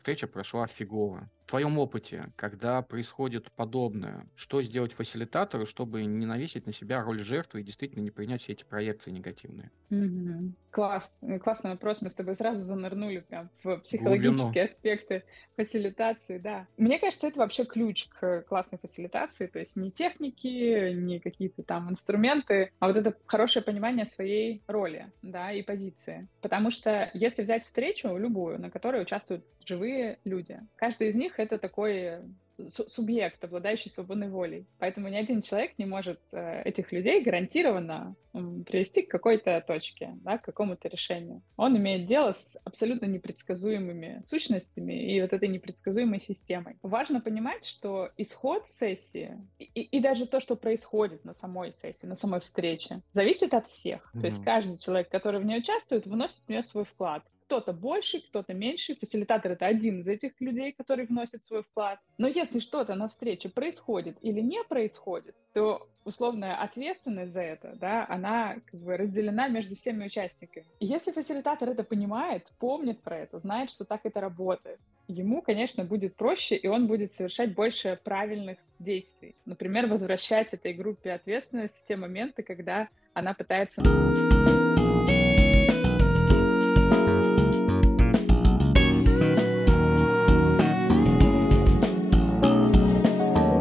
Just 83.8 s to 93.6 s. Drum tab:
CC |----------------|----------------|x---------------|----------------|
HH |x-x-x-x-x-x-x-x-|x-x-x-x-x-x-x-x-|-xxxx-xxxxxxx-ox|x-xxxxxxx-xxx-ox|
SD |--o-o-------o---|--o-o-oo----o---|---oo-o-----o---|--ooo-------o---|
BD |o--o------oo--o-|o--o------oo-oo-|o-o---o---o-----|o-oo--o---o-----|